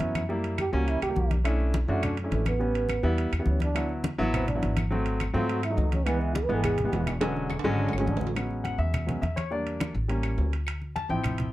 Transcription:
Already playing: F#3 B3 C#4 E4
0.00 F#2, high conga, high timbale
0.15 high conga, high timbale, claves
0.29 G3 A#3 E4, high conga
0.44 high conga, high timbale
0.58 G4, high conga, high timbale, claves
0.73 C#2 G3 A#3 C#4 F#4, high conga
0.87 E4, high conga, high timbale
1.02 C#2 G4, high conga, high timbale, claves
1.09 G3 A#3 G4
1.16 B1, high conga
1.31 high conga, high timbale
1.44 A3 C#4 D4 E4, high conga, high timbale, claves
1.60 high conga
1.74 high conga, high timbale
1.88 F#2 A3 C#4 D4 E4 F#4, high conga
2.03 D4, high conga, low conga, high timbale, claves
2.17 F#3, high conga, high timbale
2.24 A3 C#4 D4 E4
2.31 A1 A3, high conga, high timbale, low timbale
2.46 B3, high conga, high timbale, claves
2.59 G3 B3 C#4, high conga
2.74 high conga, high timbale
2.89 high conga, high timbale, claves
3.03 E2 G3 B3 E4, high conga
3.18 high conga, high timbale
3.32 E2, high conga, high timbale, claves
3.39 G3 B3 E4
3.46 D2 C#4, high conga
3.60 D4, high conga, high timbale
3.75 F#3 B3 E4, high conga, high timbale, claves
3.89 high conga
4.04 high conga, high timbale
4.18 A1 F#3 B3 E4, high conga
4.34 C4, high conga, low conga, high timbale, claves
4.47 D4, high conga, low conga, high timbale
4.55 F#3 B3 E4
4.62 G#1, high conga, high timbale
4.77 high conga, high timbale, claves
4.91 F#3 A3 C4, high conga
5.06 high conga, high timbale
5.20 high conga, high timbale, claves
5.33 G#2 F#3 A3 C4 F4, high conga
5.49 F#4, high conga, high timbale
5.63 E4, high conga, high timbale, claves
5.70 F#3 A3 D#4
5.77 C#2 D#4, high conga, low timbale
5.92 C#4, high conga, high timbale
6.06 E3 G#3 B3, high conga, high timbale, claves
6.20 E4, high conga
6.35 G#4, high conga, high timbale
6.44 B4
6.49 G#1 E3 G#3 B3, high conga
6.54 A4
6.64 G#4, high conga, low conga, high timbale, claves
6.78 high conga, low conga, high timbale
6.84 E3 G#3 B3
6.92 E1, high conga, high timbale, low timbale
7.07 high conga, high timbale, claves
7.21 D3 F#3 G#3 C#4, high timbale
7.37 high conga
7.50 high conga, high timbale, claves
7.59 high timbale
7.64 G#1 D3 F#3 G#3 C#4, high conga
7.79 D4, high conga
7.89 G#1, low timbale
7.93 C#4, high conga, claves
7.98 D3 F#3 G#3 C#4, low timbale
8.07 A1 D4, high conga
8.17 low timbale
8.21 high conga
8.27 low timbale
8.35 F#3 G#3 B3 C#4, high conga, high timbale, claves
8.51 high conga
8.64 F#5, high conga, high timbale
8.78 E2 E5, high conga
8.94 high conga, low conga, high timbale, claves
9.07 F#3 G#3 B3 C#4, high conga, low conga, high timbale
9.22 E2 E5, high conga, high timbale
9.36 C#5, high conga, high timbale, claves
9.51 G3 A#3 D4 D5, high conga
9.67 high conga, high timbale
9.80 high conga, high timbale, claves
9.95 A1, high conga
10.08 G3 A#3 C#4, high conga, high timbale
10.23 high conga, high timbale, claves
10.38 D2, high conga, low timbale
10.53 high timbale
10.67 high conga, high timbale, claves
10.82 high conga
10.96 A5, high conga, high timbale
11.09 A1 F3 C4 E4 G5, high conga
11.24 high conga, low conga, high timbale, claves
11.38 high conga, low conga, high timbale

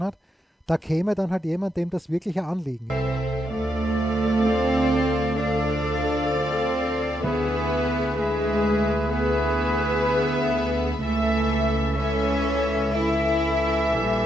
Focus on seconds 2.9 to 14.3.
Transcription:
Already playing: C2 E3 C4 A4 C5 E5
3.50 D2 F3 A3 A4 D5 F5
4.43 C4 C5
5.36 F3 D4 A4 D5 F5
6.30 C4 C5
7.22 D2 D3 E3 B3 G#4 B4 E5
8.16 E3 G#3 G#4 B4 E5
9.11 E3 B3 G#4 B4 E5
11.02 C#2 E3 A3 A4 E5
11.97 E3 C#4 A4 C#5 E5
12.93 E3 E4 A4 E5
13.94 A#1 G3 G4

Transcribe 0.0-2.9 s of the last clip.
hat, da käme dann halt jemand, dem das wirkliche Anliegen